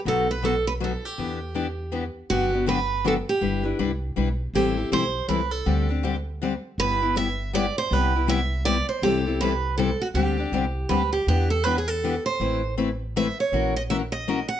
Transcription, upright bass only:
X:1
M:3/4
L:1/8
Q:"Swing" 1/4=160
K:Em
V:1 name="Upright bass" clef=bass
B,,,6 | E,,6 | [K:G] G,,,6 | G,,,2 C,,2 B,,,2 |
A,,,2 B,,,2 C,,2 | D,,6 | G,,,6 | C,,6 |
C,,6 | D,,2 C,,2 D,,2 | [K:Ador] E,,6 | A,,,6 |
^A,,,6 |]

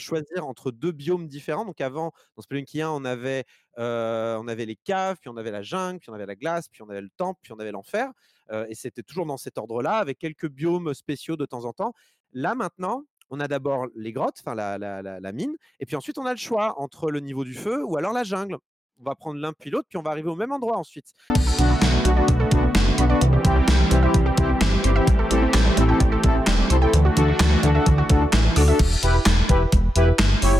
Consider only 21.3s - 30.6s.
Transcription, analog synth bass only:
X:1
M:4/4
L:1/8
Q:1/4=129
K:Bphr
V:1 name="Analog synth bass" clef=bass
B,,, B,,, B,,, B,,, B,,, B,,, F,,, B,,, | C,, C,, C,, C,, C,, C,, G,,, G,,, | A,,, A,,, A,,, A,,, A,,, A,,, E,,, C,, | D,, D,, D,, D,, D,, D,, A,,, D,, |
[K:Edor] E,,, E,,, E,,, E,,, E,,, E,,, G,,, F,,, |]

